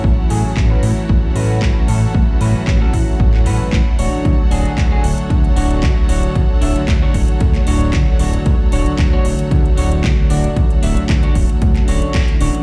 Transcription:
<<
  \new Staff \with { instrumentName = "Violin section" } { \time 4/4 \key d \lydian \tempo 4 = 114 << { <a' fis''>1~ | <a' fis''>1~ | <a' fis''>1~ | <a' fis''>1~ |
<a' fis''>1~ | <a' fis''>1 | } \\ { <e' cis''>1~ | <e' cis''>2.~ <e' cis''>8 cis''8~ | cis''1~ | cis''1~ |
cis''1~ | cis''1 | } >> }
  \new Staff \with { instrumentName = "Clean electric guitar" } { \time 4/4 \key d \lydian r8 <cis' fis' gis'>8 r16 <cis' fis' b'>16 r4 <cis' fis' b'>8 r8 <cis' fis' a'>8 | r8 <cis' fis' b'>8 r16 <cis' fis' a'>16 r4 <cis' fis' b'>8 r8 <d' fis' cis''>8~ | <d' fis' cis''>16 r16 <d' fis' gis'>8 r16 <d' fis' gis'>16 r4 <d' fis' cis''>8 r8 <d' fis' cis''>8 | r8 <d' fis' e''>8 r16 <d' fis' cis''>16 r4 <d' fis' cis''>8 r8 <d' fis' cis''>8 |
r8 <d' fis' cis''>8 r16 <d' fis' cis''>16 r4 <d' fis' cis''>8 r8 <d' fis' d''>8 | r8 <d' fis' e''>8 r16 <d' fis' cis''>16 r4 <d' fis' cis''>8 r8 <d' fis' cis''>8 | }
  \new Staff \with { instrumentName = "Analog synth pad" } { \time 4/4 \key d \lydian <e fis a cis' fis'>8 <e fis a cis' fis'>4.~ <e fis a cis' fis'>16 <e fis a cis' fis'>4.~ <e fis a cis' fis'>16~ | <e fis a cis' fis'>8 <e fis a cis' fis'>4.~ <e fis a cis' fis'>16 <e fis a cis' fis'>16 <e fis a cis' a'>16 r8 <e fis a cis' e'>16 <d fis a fis' cis''>8~ | <d fis a fis' cis''>8 <d fis a fis' cis''>4.~ <d fis a fis' cis''>16 <d fis a fis' cis''>4.~ <d fis a fis' cis''>16~ | <d fis a fis' cis''>8 <d fis a fis' cis''>4.~ <d fis a fis' cis''>16 <d fis a fis' cis''>4.~ <d fis a fis' cis''>16~ |
<d fis a fis' cis''>8 <d fis a fis' cis''>4.~ <d fis a fis' cis''>16 <d fis a fis'>4.~ <d fis a fis'>16~ | <d fis a fis'>8 <d fis a fis'>4.~ <d fis a fis'>16 <d fis a cis' fis'>16 <d fis a cis' a'>16 r8 <d fis a cis' e'>16 <e fis a cis' fis'>8 | }
  \new Staff \with { instrumentName = "Analog synth bass" } { \clef bass \time 4/4 \key d \lydian a,,16 r16 a,16 a,,16 a,,16 r16 a,16 r16 a,,16 r16 a,8 a,,16 r16 a,16 r16 | a,,16 r16 a,16 a,,16 a,,16 r16 a,16 r16 a,,8 a,16 a,,16 a,,16 r16 d,,16 r16 | d,16 r16 d,,16 d,16 d,16 r16 d,,16 r16 d,16 r16 d,,8 d,16 r16 d,,16 r16 | d,16 r16 d,,16 d,16 d,16 r16 d,,16 r16 d,16 r16 d,,8 d,16 r16 d,,16 r16 |
d,16 r16 d,,16 d,16 d,16 r16 d,,16 r16 d,16 r16 d,,8 d,16 r16 d,,16 r16 | d,16 r16 d,,16 d,16 d,16 r16 d,,16 r16 d,16 r16 d,,16 d,16 d,16 r16 d,,16 r16 | }
  \new DrumStaff \with { instrumentName = "Drums" } \drummode { \time 4/4 bd8 hho8 <hc bd>8 hho8 bd8 hho8 <hc bd>8 hho8 | bd8 hho8 <hc bd>8 <hho bd>8 bd16 hc16 hho8 <hc bd>8 hho8 | <hh bd>8 hho16 hh16 <hc hh bd>8 hho16 hh16 <hh bd>16 hh16 hho16 hh16 <hc hh bd>8 hho16 hh16 | <hh bd>8 hho16 hh16 <hc hh bd>8 <hho bd>16 hh16 <hh bd>16 <hc hh>16 hho16 hh16 <hc hh bd>8 hho16 hh16 |
<hh bd>8 hho16 hh16 <hc hh bd>8 hho16 hh16 <hh bd>16 hh16 hho16 hh16 <hc hh bd>8 hho16 hh16 | <hh bd>16 hh16 hho16 hh16 <hc hh bd>16 hh16 <hho bd>16 hh16 <hh bd>16 <hc hh>16 hho16 hh16 <hc hh bd>16 hh16 hho16 hh16 | }
>>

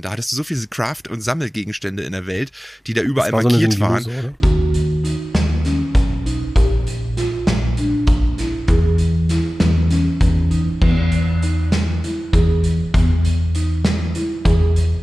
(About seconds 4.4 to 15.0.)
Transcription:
<<
  \new Staff \with { instrumentName = "Marimba" } { \time 7/8 \key e \lydian \tempo 4 = 99 fis'4 dis'4 cis'4 dis'8 | g'4 eis'4 d'4 e'8 | gis'4 e'4 cis'4 dis'8 | b4 dis'4 e'8 gis'4 |
b4 dis'4 e'8 gis'4 | }
  \new Staff \with { instrumentName = "Analog synth bass" } { \clef bass \time 7/8 \key e \lydian dis,4. dis,4 b,,4 | ais,,4. ais,,4 ais,,4 | e,4. e,4 e,4 | e,2~ e,8 e,4 |
e,2~ e,8 e,4 | }
  \new DrumStaff \with { instrumentName = "Drums" } \drummode { \time 7/8 <hh bd>8 hh8 hh8 <hh sn>8 <hh sn>8 <hh bd sn>8 hh8 | <hh bd>8 hh8 <hh sn>8 <hh sn>8 hh8 <hh bd>8 <hh sn>8 | <hh bd>8 hh8 <hh sn>8 <hh sn>8 <hh sn>8 <hh bd>8 hh8 | <cymc bd>8 hh8 hh8 <hh sn>8 hh8 <hh bd>8 hh8 |
<hh bd>8 hh8 hh8 <hh sn>8 hh8 <hh bd>8 hh8 | }
>>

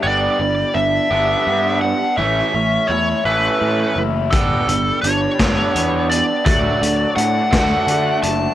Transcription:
<<
  \new Staff \with { instrumentName = "Lead electric guitar" } { \time 6/8 \key g \lydian \tempo 4. = 56 d''4 e''4. fis''8 | e''4 cis''8 b'4 r8 | a'4 cis''4. d''8 | d''4 fis''4. a''8 | }
  \new Staff \with { instrumentName = "Analog synth pad" } { \time 6/8 \key g \lydian << { r2. | r2. | a''2.~ | a''2. | } \\ { r2. | r2. | <g' b'>2. | <fis' d''>2. | } >> }
  \new Staff \with { instrumentName = "Overdriven electric guitar" } { \time 6/8 \key g \lydian g8 g8 d'8 a'8 b8 d'8 | cis'8 cis'8 e'8 a'8 cis'8 e'8 | g8 g8 d'8 a'8 b8 d'8 | fis8 fis8 d'8 a'8 a8 d'8 | }
  \new Staff \with { instrumentName = "Overdriven electric guitar" } { \time 6/8 \key g \lydian <b d' g'>8 <b d'>8 <b d'>8 <b d' g'>4 <b d'>8 | <e a cis'>8 <e a>8 <e a>8 <e a cis'>4 <e a>8 | <b d' g'>8 <b d'>8 <b d'>8 <b d' g'>4 <b d'>8 | <a d' fis'>8 <a d'>8 <a d'>8 <a d' fis'>4 <a d'>8 | }
  \new Staff \with { instrumentName = "Picked electric bass" } { \clef bass \time 6/8 \key g \lydian g,,8 g,,8 g,,8 g,,8 g,4 | a,,8 a,,8 e,8 a,,8 a,8 fis,,8 | g,,8 g,,8 g,,8 g,,8 e,4 | d,8 d,8 a,8 d,8 d8 fis,,8 | }
  \new DrumStaff \with { instrumentName = "Drums" } \drummode { \time 6/8 r4. r4. | r4. r4. | <hh bd>8 hh8 hh8 <hh bd sn>8 hh8 hh8 | <hh bd>8 hh8 hh8 <hh bd sn>8 hh8 hh8 | }
>>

